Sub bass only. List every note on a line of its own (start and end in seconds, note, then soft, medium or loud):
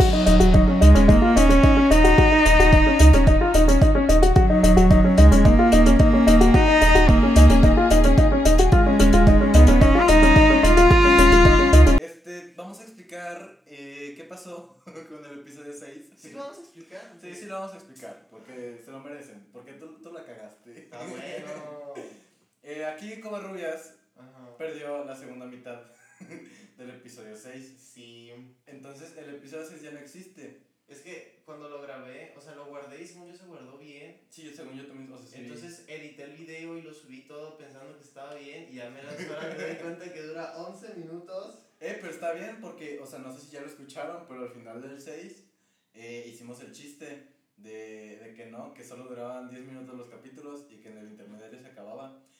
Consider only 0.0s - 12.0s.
0.27 0.39 D#1 medium
0.41 0.64 D#1 loud
0.82 0.93 C#2 medium
0.95 1.18 D#1 medium
1.36 1.59 D#1 medium
1.90 2.14 D#1 medium
2.45 2.57 D#1 medium
2.59 2.82 D#1 medium
3.00 3.11 C#2 medium
3.13 3.36 D#1 medium
3.54 3.77 D#1 medium
4.09 4.32 D#1 medium
4.63 4.75 D#1 medium
4.77 5.00 D#1 loud
5.18 5.30 C#2 medium
5.31 5.55 D#1 medium
5.73 5.96 D#1 medium
6.27 6.50 D#1 medium
6.81 6.93 D#1 medium
6.95 7.18 D#1 loud
7.36 7.47 C#2 medium
7.49 7.73 D#1 medium
7.91 8.14 D#1 medium
8.45 8.68 D#1 medium
9.00 9.11 D#1 medium
9.13 9.37 D#1 loud
9.54 9.66 C#2 medium
9.68 9.91 D#1 medium
10.09 10.32 D#1 medium
10.63 10.87 D#1 medium
11.18 11.29 D#1 medium
11.31 11.55 D#1 loud
11.72 11.84 C#2 medium
11.86 11.98 D#1 medium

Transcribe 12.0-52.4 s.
Este, vamos a explicar eh, qué pasó con el episodio 6. Sí, lo vamos a explicar. Sí, sí lo vamos a explicar, porque se lo merecen, porque tú, tú la cagaste. Está bueno. Eh, aquí Covarrubias perdió la segunda mitad del episodio 6. Sí. Entonces el episodio 6 ya no existe. Es que cuando lo grabé, o sea, lo guardé y según yo se guardó bien. Sí, según yo también, o sea, sí. Entonces edité el video y lo subí todo pensando que estaba bien y ya me las horas me di cuenta que dura 11 minutos. Eh, pero está bien porque, o sea, no sé si ya lo escucharon, pero al final del 6 eh, hicimos el chiste de, de que no, que solo duraban 10 minutos los capítulos y que en el intermediario se acababa.